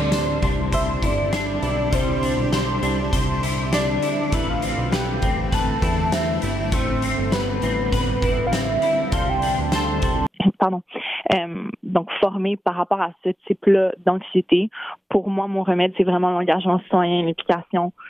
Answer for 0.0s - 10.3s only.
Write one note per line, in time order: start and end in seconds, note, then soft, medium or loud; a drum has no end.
0.00 0.40 D2 medium
0.00 10.27 D3 medium
0.00 1.91 G3 medium
0.00 4.28 C4 medium
0.00 0.41 D4 soft
0.00 4.28 D4 medium
0.00 4.28 E4 medium
0.00 4.28 G4 medium
0.00 0.12 C5 medium
0.00 0.43 D5 loud
0.12 0.72 C5 medium
0.12 snare medium
0.12 closed hi-hat medium
0.42 1.00 C2 loud
0.42 1.31 D4 soft
0.42 kick medium
0.42 closed hi-hat soft
0.72 1.92 C5 medium
0.72 1.06 E5 loud
0.72 kick medium
0.72 closed hi-hat medium
1.03 1.60 G1 medium
1.03 1.62 E4 medium
1.03 1.96 D5 loud
1.03 kick medium
1.03 closed hi-hat soft
1.32 2.21 D4 medium
1.32 snare medium
1.32 closed hi-hat medium
1.62 1.91 B1 medium
1.62 3.42 E4 medium
1.62 closed hi-hat soft
1.92 2.35 C2 loud
1.92 4.32 G3 medium
1.92 2.52 C5 soft
1.92 3.13 C5 medium
1.92 kick medium
1.92 closed hi-hat medium
2.22 2.81 D4 medium
2.22 closed hi-hat soft
2.37 2.80 B1 medium
2.52 3.12 C5 medium
2.52 snare medium
2.52 closed hi-hat medium
2.82 3.11 C2 medium
2.82 3.72 D4 medium
2.82 closed hi-hat soft
3.12 3.99 C2 medium
3.12 4.33 C5 medium
3.12 kick medium
3.12 closed hi-hat medium
3.43 4.02 E4 medium
3.43 closed hi-hat soft
3.73 4.39 D4 medium
3.73 4.36 D5 medium
3.73 snare medium
3.73 closed hi-hat medium
4.02 5.82 E4 medium
4.02 closed hi-hat soft
4.32 4.75 A1 loud
4.32 6.71 A3 medium
4.32 9.09 C4 medium
4.32 4.91 B4 medium
4.32 4.50 E5 medium
4.32 kick loud
4.32 closed hi-hat medium
4.49 4.95 F5 medium
4.62 5.22 C4 medium
4.62 closed hi-hat soft
4.78 5.21 B1 medium
4.92 5.51 B4 medium
4.92 5.55 G5 medium
4.92 snare medium
4.92 closed hi-hat medium
5.22 5.80 A1 loud
5.22 6.12 C4 soft
5.22 kick medium
5.22 closed hi-hat soft
5.52 6.72 B4 medium
5.52 6.15 A5 loud
5.52 kick medium
5.52 closed hi-hat medium
5.82 6.40 E2 medium
5.82 6.42 E4 medium
5.82 kick medium
5.82 closed hi-hat soft
6.12 7.02 C4 medium
6.12 6.73 E5 medium
6.12 snare medium
6.12 closed hi-hat medium
6.42 6.71 G1 medium
6.42 8.22 E4 soft
6.42 closed hi-hat soft
6.72 7.15 A1 loud
6.72 9.10 G3 medium
6.72 9.12 A3 medium
6.72 7.36 C5 medium
6.72 kick loud
6.72 closed hi-hat medium
7.02 7.62 C4 medium
7.02 closed hi-hat soft
7.18 7.61 G1 medium
7.32 7.91 B4 medium
7.32 8.46 B4 medium
7.32 snare medium
7.32 closed hi-hat medium
7.62 7.91 A1 loud
7.62 8.52 C4 medium
7.62 closed hi-hat soft
7.92 8.78 A1 medium
7.92 9.12 B4 medium
7.92 kick medium
7.92 closed hi-hat medium
8.22 8.82 E4 soft
8.22 kick medium
8.22 closed hi-hat soft
8.47 8.56 F5 medium
8.52 9.42 C4 medium
8.52 9.16 E5 medium
8.52 snare medium
8.52 closed hi-hat medium
8.82 9.46 E4 medium
8.82 closed hi-hat soft
9.12 9.55 C2 loud
9.12 10.27 G3 medium
9.12 10.27 C4 medium
9.12 10.27 D4 medium
9.12 10.27 E4 medium
9.12 10.27 G4 medium
9.12 9.72 C5 medium
9.12 9.31 F5 loud
9.12 10.27 A5 medium
9.12 kick loud
9.12 closed hi-hat medium
9.29 9.73 G5 loud
9.42 10.01 D4 medium
9.42 closed hi-hat soft
9.58 10.01 D2 medium
9.72 10.27 C5 medium
9.72 10.27 A5 loud
9.72 snare medium
9.72 closed hi-hat medium
10.02 10.27 C2 medium
10.02 10.27 D4 soft
10.02 kick medium
10.02 closed hi-hat soft